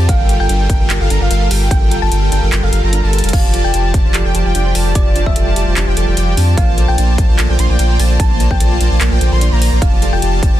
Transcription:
Already playing: F2
0.09 G1 G3 F4 A4 A#4 F5 G5, kick, closed hi-hat
0.20 A#4
0.29 G4, closed hi-hat
0.40 G1 G3 F4 G4 A4 A#4 G5
0.49 G1 G3 D4 F4 A4 A#4 G5, closed hi-hat
0.60 D5
0.70 G1 G3 F4 A4 A#4 G5, kick, closed hi-hat
0.80 G1 G3 F4 A4 A#4 G5
0.90 G1 G3 F4 G4 A4 A#4 G5, clap, closed hi-hat
1.01 G1 G3 F4 G4 A4 A#4 F5
1.10 G1 G3 D4 F4 A4 A#4 A#5, closed hi-hat
1.21 G1 G3 F4 A4 A#4 D5 F5
1.30 G1 G3 F4 A4 A#4 F5, closed hi-hat
1.41 A#4
1.51 G1 G3 F4 G4 A4 A#4 G5, open hi-hat
1.61 G4
1.71 G1 G3 D4 F4 A4 A#4 G5, kick, closed hi-hat
1.82 D5
1.91 A#4, closed hi-hat
2.02 G1 G3 F4 A4 A#4 G5 A5
2.11 G1 G3 F4 G4 A4 A#4 G5, closed hi-hat
2.22 G4
2.32 G1 G3 D4 F4 A4 A#4 G5, closed hi-hat
2.42 G1 G3 F4 A4 A#4 D5 G5
2.52 G1 G3 F4 A4 A#4 G5, clap, closed hi-hat
2.63 G1 G3 F4 A4 A#4 F5
2.72 G1 G3 F4 G4 A4 A#4 F5, closed hi-hat
2.83 G1 G3 F4 G4 A4 A#4 A#5
2.93 D4, closed hi-hat
3.03 G1 G3 F4 A4 A#4 D5 A5
3.13 A#4, closed hi-hat
3.18 closed hi-hat
3.24 F1 G3 F4 A4 A#4 A5, closed hi-hat
3.29 closed hi-hat
3.33 F1 D3 F3 G3 A3 D4 F4 G4 D5 F5 A5, kick, closed hi-hat, crash
3.44 C5
3.53 A4, closed hi-hat
3.64 F1 F3 F4 G4 A4 D5 G5 A5
3.74 F1 F3 F4 G4 D5 A5, closed hi-hat
3.94 F1 F3 D4 F4 G4 D5 A5, kick, closed hi-hat
4.05 F1 F3 F4 G4 C5 D5 A5
4.14 F1 F3 F4 G4 A4 D5 A5, clap, closed hi-hat
4.25 F1 F3 F4 G4 A4 D5 G5
4.35 F1 F3 F4 G4 D5 A5, closed hi-hat
4.45 F1 F3 F4 G4 D5 G5
4.55 F1 F3 D4 F4 G4 D5 G5, closed hi-hat
4.66 C5
4.75 F1 F3 F4 G4 A4 D5 A5, open hi-hat
4.86 A4
4.95 F1 F3 F4 G4 D5 A5, kick, closed hi-hat
5.06 G4
5.16 D4, closed hi-hat
5.26 F1 F3 F4 G4 C5 D5 E5 A5, kick
5.36 F1 F3 F4 G4 A4 D5 A5, closed hi-hat
5.47 A4
5.56 F1 F3 F4 G4 D5 A5, closed hi-hat
5.67 F1 F3 F4 G4 D5 A5
5.76 F1 F3 D4 F4 G4 D5 A5, clap, closed hi-hat
5.87 F1 F3 F4 G4 C5 D5 G5
5.97 F1 F3 F4 G4 A4 D5 A5, closed hi-hat
6.07 F1 F3 F4 G4 A4 D5 G5
6.17 F1 F3 F4 G4 D5 G5, closed hi-hat
6.28 G4
6.37 F2 F3 D4 F4 G4 D5 A5, open hi-hat
6.48 C5
6.57 A#1 A#3 F4 A#4 C5 D5 F5 A5, kick, closed hi-hat
6.68 A#4
6.78 A4, closed hi-hat
6.88 A#1 A#3 F4 A4 C5 D5 G5 A5
6.98 A#1 A#3 D4 F4 C5 D5 A5, closed hi-hat
7.09 D5
7.18 A#1 A#3 F4 A#4 C5 D5 A5, kick, closed hi-hat
7.29 A#1 A#3 F4 A#4 C5 D5 A5
7.38 A#1 A#3 F4 A4 C5 D5 A5, clap, closed hi-hat
7.49 A#1 A#3 F4 A4 C5 D5 G5
7.59 A#1 A#3 D4 F4 C5 D5 C6, closed hi-hat
7.69 A#1 A#3 F4 C5 D5 G5
7.79 A#1 A#3 F4 A#4 C5 D5 G5, closed hi-hat
7.90 A#4
7.99 A#1 A#3 F4 A4 C5 D5 A5, open hi-hat
8.10 A4
8.20 A#1 A#3 D4 F4 C5 D5 A5, kick, closed hi-hat
8.31 D5
8.40 A#4, closed hi-hat
8.51 A#1 A#3 F4 A#4 C5 D5 G5 A5, kick
8.60 A#1 A#3 F4 A4 C5 D5 A5, closed hi-hat
8.71 A4
8.80 A#1 A#3 D4 F4 C5 D5 A5, closed hi-hat
8.91 A#1 A#3 F4 C5 D5 A5
9.01 A#1 A#3 F4 A#4 C5 D5 A5, clap, closed hi-hat
9.11 A#1 A#3 F4 A#4 C5 D5 G5
9.21 A#1 A#3 F4 A4 C5 D5 G5, closed hi-hat
9.32 A#1 A#3 F4 A4 C5 D5 C6
9.41 D4, closed hi-hat
9.52 A#1 A#3 F4 C5 D5 A#5
9.62 A#4, open hi-hat
9.72 A#1 A#3 F4 A#4 C5 D5 A#5
9.82 F1 F3 G3 D4 F4 G4 D5 F5 A5, kick, closed hi-hat
9.93 C5
10.02 A4, closed hi-hat
10.13 F1 F3 F4 G4 A4 D5 G5 A5
10.22 F1 F3 F4 G4 D5 A5, closed hi-hat
10.33 G4
10.43 F1 F3 D4 F4 G4 D5 A5, kick, closed hi-hat
10.53 F1 F3 F4 G4 C5 D5 A5

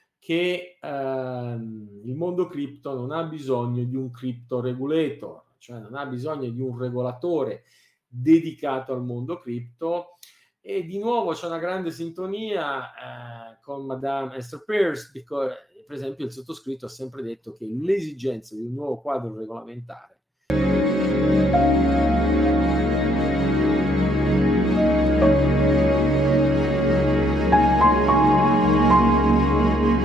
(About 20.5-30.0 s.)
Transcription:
Already playing: C#2 C#3 F#3 A#3 C#4 D#4 G#4 C5 C#5
21.53 F5
24.76 D#5
25.22 C#5
27.52 G#5
27.81 C6
28.08 C#6
28.90 C6

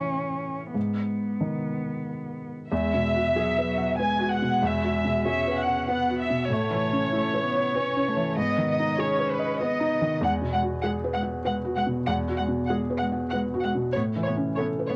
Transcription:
Already playing: A2 E3 C#4
0.74 G#2 B3
1.41 D#3
2.71 E2 G#3 E5
2.94 B2
3.15 F#4
3.35 F#3 G#4
3.58 B4
3.66 F#3
3.78 F#5
3.97 G#3 B4 G#5
4.19 F#4
4.30 F#5
4.42 B2
4.62 E2 E5
4.83 F#4
5.05 B2
5.25 C#4 G#4 E5
5.48 B4
5.55 F#5
5.67 F#5
5.88 B3 B4 F#5
6.09 F#4
6.20 E5
6.30 B2
6.50 A2 A3 C#5
6.71 E3
6.92 C#4
7.12 A3 E4
7.34 B4
7.45 B3
7.55 C#5
7.75 C#4 B4
7.96 C#4
8.08 A3
8.16 E3
8.37 G#2 B3 D#5
8.58 D#3
8.69 D#5
8.79 D#4
8.98 C#4 G#4 C#5
9.19 B4
9.31 B4
9.39 D#5
9.61 B3 B4 D#5
9.80 D#4
10.02 D#3
10.21 E2 G#3 F#5
10.42 B2
10.53 G#3 F#5
10.62 F#4
10.83 G#3 G#4 F#5
11.04 B4
11.14 G#3 F#5
11.23 F#5
11.45 G#3 B4 F#5
11.65 F#4
11.76 G#3 F#5
11.87 B2
12.07 E2 G#3 F#5
12.28 F#4
12.38 G#3 F#5
12.48 B2
12.68 G#3 G#4 F#5
12.90 B4
12.98 G#3 F#5
13.12 F#5
13.30 G#3 B4 F#5
13.54 F#4
13.62 G#3 F#5
13.75 B2
13.93 A2 B3 C#5
14.16 E3
14.24 B3 C#5
14.37 C#4
14.56 B3 A4 C#5
14.79 B4
14.88 B3 C#5

